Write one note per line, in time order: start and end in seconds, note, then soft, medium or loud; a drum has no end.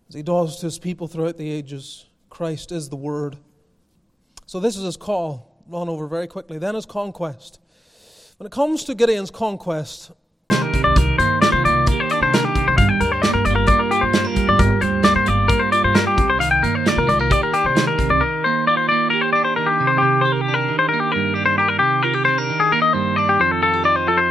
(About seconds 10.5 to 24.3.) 10.50 10.60 C3 medium
10.50 10.97 D#3 medium
10.50 10.78 A#3 medium
10.50 10.78 D4 medium
10.50 11.44 G4 medium
10.50 10.62 C5 medium
10.50 snare medium
10.50 closed hi-hat medium
10.62 10.84 A#4 medium
10.74 10.97 C3 medium
10.74 kick medium
10.74 closed hi-hat medium
10.84 10.96 C2 medium
10.84 10.97 D5 medium
10.96 11.07 C2 medium
10.96 12.34 D#3 medium
10.96 11.18 A#4 medium
10.96 kick loud
10.96 closed hi-hat medium
11.18 11.50 G2 medium
11.18 11.67 A#3 medium
11.18 11.41 C5 medium
11.18 closed hi-hat medium
11.42 11.89 F4 medium
11.42 11.52 D5 medium
11.42 snare loud
11.42 closed hi-hat medium
11.52 11.64 C3 medium
11.52 11.64 C5 medium
11.65 11.86 C2 medium
11.65 12.61 A#3 soft
11.65 11.87 D5 medium
11.65 closed hi-hat medium
11.86 12.00 A#4 medium
11.86 kick medium
11.86 closed hi-hat medium
11.92 13.50 G4 medium
12.00 12.11 C5 medium
12.10 12.61 D4 medium
12.10 12.22 D5 medium
12.10 closed hi-hat medium
12.21 12.42 C3 medium
12.21 12.34 C5 medium
12.33 13.02 D#3 medium
12.33 12.45 A#4 medium
12.33 snare loud
12.33 closed hi-hat medium
12.45 12.67 G4 medium
12.55 12.77 C3 medium
12.55 kick medium
12.55 closed hi-hat soft
12.68 12.77 C2 medium
12.68 12.77 C5 medium
12.78 12.88 G1 medium
12.78 14.57 G2 medium
12.78 12.89 F5 medium
12.78 kick medium
12.78 closed hi-hat medium
12.89 13.01 G5 medium
13.01 13.32 D2 medium
13.01 14.35 G3 medium
13.01 13.12 A#4 medium
13.01 closed hi-hat soft
13.12 13.22 C5 medium
13.22 13.33 D5 medium
13.22 snare medium
13.22 closed hi-hat medium
13.28 13.71 A#3 medium
13.34 13.44 G2 medium
13.34 13.45 A#4 medium
13.45 13.66 G1 medium
13.45 13.55 D5 medium
13.45 closed hi-hat medium
13.50 13.92 F4 medium
13.56 13.68 A#4 medium
13.67 13.80 D5 medium
13.67 kick medium
13.67 closed hi-hat medium
13.71 15.03 A#3 medium
13.79 13.91 A#4 medium
13.91 15.25 F4 medium
13.91 14.03 G4 medium
13.91 closed hi-hat medium
14.01 14.23 G2 medium
14.01 14.27 C5 medium
14.13 14.25 C4 medium
14.13 snare medium
14.13 closed hi-hat medium
14.25 14.59 D4 soft
14.25 14.49 A#4 medium
14.35 14.80 G3 medium
14.35 kick medium
14.35 closed hi-hat medium
14.49 14.59 G1 medium
14.49 14.60 D5 medium
14.58 14.70 G1 loud
14.58 16.14 G2 medium
14.58 14.81 A#4 medium
14.58 kick loud
14.58 closed hi-hat medium
14.81 15.13 D2 medium
14.81 16.39 G3 medium
14.81 15.04 C5 medium
14.81 closed hi-hat medium
15.03 15.48 A#3 medium
15.03 15.15 D5 medium
15.03 snare loud
15.03 closed hi-hat medium
15.16 15.26 G2 medium
15.16 15.28 C5 medium
15.26 15.48 G1 medium
15.26 15.71 F4 medium
15.26 15.50 D5 medium
15.26 closed hi-hat medium
15.48 16.19 A#3 medium
15.48 15.61 A#4 medium
15.48 kick medium
15.48 closed hi-hat medium
15.59 15.72 C5 medium
15.72 16.18 F4 medium
15.72 15.84 D5 medium
15.72 closed hi-hat medium
15.84 16.05 G2 medium
15.84 15.96 C5 medium
15.94 16.19 D4 medium
15.94 16.07 A#4 medium
15.94 snare loud
15.94 closed hi-hat medium
16.07 16.29 G4 medium
16.16 16.59 C2 medium
16.16 16.40 C3 medium
16.16 kick medium
16.16 closed hi-hat soft
16.30 16.40 C5 medium
16.39 17.74 D#3 medium
16.39 16.51 F5 medium
16.39 closed hi-hat medium
16.51 16.63 G5 medium
16.63 16.94 G2 medium
16.63 17.07 A#3 medium
16.63 16.75 A#4 medium
16.63 closed hi-hat soft
16.75 16.88 C5 medium
16.86 17.30 F4 medium
16.86 16.98 D5 medium
16.86 snare medium
16.86 closed hi-hat medium
16.97 17.07 C3 medium
16.97 17.09 A#4 medium
17.07 17.28 C2 medium
17.07 17.20 G#3 medium
17.07 17.20 D5 medium
17.07 closed hi-hat medium
17.20 17.99 A#3 soft
17.20 17.32 A#4 medium
17.30 18.68 G4 medium
17.30 17.43 D5 medium
17.30 kick medium
17.30 closed hi-hat medium
17.43 17.54 A#4 medium
17.53 18.01 D4 medium
17.53 17.65 G4 medium
17.53 closed hi-hat medium
17.64 17.85 C3 medium
17.64 17.87 C5 medium
17.75 18.19 D#3 medium
17.75 snare medium
17.75 closed hi-hat medium
17.87 18.10 A#4 medium
17.98 18.21 C3 medium
17.98 kick medium
17.98 closed hi-hat medium
18.09 18.20 C2 medium
18.09 18.22 D5 medium
18.20 19.56 D#3 medium
18.20 18.44 A#4 medium
18.44 18.90 A#3 medium
18.44 18.67 C5 medium
18.67 19.13 F4 medium
18.67 18.77 D5 medium
18.77 18.88 C5 medium
18.89 19.78 A#3 medium
18.89 19.10 D5 medium
19.10 19.78 G4 medium
19.10 19.21 A#4 medium
19.21 19.32 C5 medium
19.33 19.77 D4 medium
19.33 19.44 D5 medium
19.45 19.56 C5 medium
19.56 20.68 D#3 medium
19.56 19.68 A#4 medium
19.66 19.90 G4 medium
19.80 20.00 C3 medium
19.87 20.00 C5 medium
19.98 20.23 G4 medium
20.02 20.70 C3 medium
20.21 21.59 G4 medium
20.21 20.32 C5 medium
20.32 20.41 A#4 medium
20.41 20.54 G4 medium
20.48 21.34 D4 medium
20.54 20.78 A#4 medium
20.69 22.49 D#3 medium
20.79 20.88 C5 medium
20.89 21.00 A#4 medium
20.94 21.80 A#3 medium
21.00 21.12 G4 medium
21.12 21.80 G2 medium
21.12 21.34 A#4 medium
21.34 21.79 D4 medium
21.34 21.45 G4 medium
21.46 21.58 C5 medium
21.58 21.68 G4 medium
21.58 21.79 A#4 medium
21.68 21.79 A#4 medium
21.79 22.48 C3 medium
21.79 22.03 G4 medium
22.03 22.14 F4 medium
22.03 22.14 A#4 medium
22.14 23.38 G4 soft
22.14 22.24 G4 medium
22.25 22.38 C4 medium
22.25 22.38 C5 medium
22.38 23.17 D4 soft
22.38 22.61 A#4 medium
22.50 24.07 D#3 medium
22.60 22.71 G#4 medium
22.72 23.37 A#3 medium
22.72 22.81 A#4 medium
22.82 22.93 D#5 medium
22.93 23.37 G2 medium
22.93 23.16 C5 medium
23.16 23.37 D4 medium
23.16 23.28 D5 medium
23.29 23.40 G4 medium
23.39 24.31 F2 medium
23.39 23.51 C5 medium
23.51 23.61 A4 medium
23.62 23.74 F4 medium
23.62 23.85 A4 medium
23.74 24.31 G4 medium
23.84 24.31 D#4 medium
23.84 23.96 D5 medium
23.96 24.07 C5 medium
24.08 24.31 F3 medium
24.08 24.19 A4 medium
24.17 24.31 C5 medium